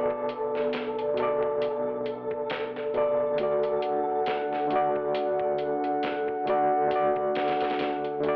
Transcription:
Already playing: B2 B3 A4 D5
0.10 kick
0.29 closed hi-hat
0.55 B1, snare
0.73 snare, closed hi-hat
0.98 closed hi-hat
1.14 B2 B3, closed hi-hat
1.18 B1 A4
1.22 D5
1.43 kick
1.62 closed hi-hat
2.06 closed hi-hat
2.31 kick
2.50 snare, closed hi-hat
2.76 snare
2.93 F#1 B2 B3 A4, closed hi-hat
2.97 D5
3.35 D2 D3 A3 D4 F#5, kick, closed hi-hat
3.41 F#4 D5
3.63 closed hi-hat
3.82 closed hi-hat
4.08 D2
4.26 snare, closed hi-hat
4.53 snare
4.67 D2 D3 A3, closed hi-hat
4.73 F#4 D5
4.96 kick
5.15 closed hi-hat
5.40 kick
5.59 closed hi-hat
5.84 closed hi-hat
6.03 C2, snare, closed hi-hat
6.28 kick
6.46 D3 A3 F#4 D5, closed hi-hat
6.87 D3 A3, kick, closed hi-hat
6.92 D2 F#4 D5
7.16 kick
7.35 snare, closed hi-hat
7.48 snare, closed hi-hat
7.61 D2, snare, closed hi-hat
7.70 snare, closed hi-hat
7.79 snare, closed hi-hat
8.04 closed hi-hat
8.21 D2 D3 A3, closed hi-hat
8.26 F#4 D5

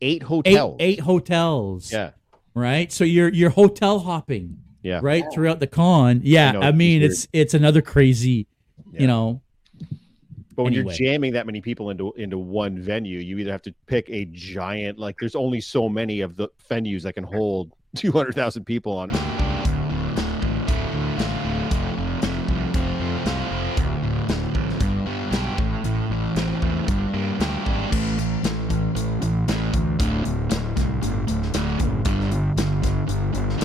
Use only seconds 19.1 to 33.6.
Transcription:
Already playing: G2 A#3
19.12 D2 G4, snare, closed hi-hat
19.38 C#2 D4, kick
19.64 D1 D2, kick, closed hi-hat
19.90 D1 A2
20.16 D1 D3, snare, closed hi-hat
20.41 A1 A2, kick
20.67 D1 A3, kick, closed hi-hat
20.92 D2 D3
21.17 A1 F4, snare, closed hi-hat
21.43 D1 A3
21.68 F1 F2, kick, closed hi-hat
21.95 F1 C3
22.22 F1 A3, snare, closed hi-hat
22.48 C2 F3, kick
22.74 F1 C4, kick, closed hi-hat
23.00 F2 A3
23.25 C2 F4, snare, closed hi-hat
23.51 F1 C4
23.77 D1 D2, kick, closed hi-hat
24.02 D1 A2
24.28 D1 D3, snare, closed hi-hat
24.55 A1 A2, kick
24.69 snare
24.80 G1 G2, kick, closed hi-hat
25.06 G2 B3
25.30 B1 G4, snare, closed hi-hat
25.57 A1 A2, kick
25.84 A1 A2, closed hi-hat
26.10 A1 E3
26.35 A1 C4, snare, closed hi-hat
26.62 E2 A3, kick
26.88 G1 G2, kick, closed hi-hat
27.14 G2 A#3
27.39 D2 G4, snare, closed hi-hat
27.65 G#1 D4, kick
27.90 A1 A2 E3 A3, kick, crash
28.17 A2 E3, closed hi-hat
28.43 A1 A2 E3, snare, closed hi-hat
28.69 A2 E3, kick, closed hi-hat
28.95 A1 A2 E3, closed hi-hat
29.22 A1 A2 E3, closed hi-hat
29.48 A1 A2 E3 A3, snare, closed hi-hat
29.73 D2 A2 E3, kick, closed hi-hat
29.99 D1 D2 A2 D3, kick, closed hi-hat
30.24 D1 D2 A2, closed hi-hat
30.50 D1 D2 A2, snare, closed hi-hat
30.76 C2 D2 A2, kick, snare, closed hi-hat
31.01 G1 D2 A2, closed hi-hat
31.27 D1 D2 A2, closed hi-hat
31.42 snare
31.54 D1 D2 A2 D3, snare, closed hi-hat
31.79 F#1 D2 A2, kick, closed hi-hat
32.05 G1 G2 D3 G3, kick, closed hi-hat
32.20 snare
32.31 G2 D3, closed hi-hat
32.56 G1 G2 D3, snare, closed hi-hat
32.82 G2 D3, kick, snare, closed hi-hat
33.07 G1 G2 D3, closed hi-hat
33.33 G1 G2 D3, closed hi-hat
33.49 snare
33.58 G1 G2 D3 G3, closed hi-hat

